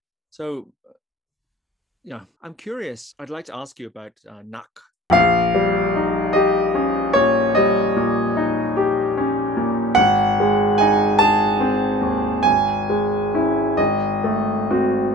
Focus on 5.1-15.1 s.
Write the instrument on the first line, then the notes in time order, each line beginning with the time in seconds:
grand piano
5.11 A#1 F5
5.55 G3
5.95 D#4
6.33 G4 D#5
6.75 C#4
7.13 A#2 C#5
7.55 G3 D#5
7.97 A#2
8.37 D#4
8.77 G4
9.17 C#4
9.57 A#2
9.95 G#1 F#5
10.40 G#3
10.78 D#4 G#5
11.19 G#4 A5
11.60 C4
12.01 D#2
12.43 G#1 G#5
12.89 G#3
13.34 C#4 E4
13.77 G#1 D#5
14.24 A3
14.70 C4 F#4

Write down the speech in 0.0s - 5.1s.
So uh, yeah i'm curious. I'd like to ask you about uh, Ngak